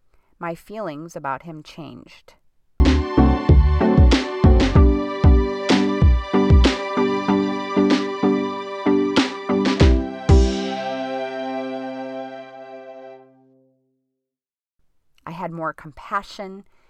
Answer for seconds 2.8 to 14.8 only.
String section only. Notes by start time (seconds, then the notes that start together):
Already playing: F#4 D5 A5 C6
4.76 G4 B5 D6
9.81 C3 C4 E5 G5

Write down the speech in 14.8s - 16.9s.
I had more compassion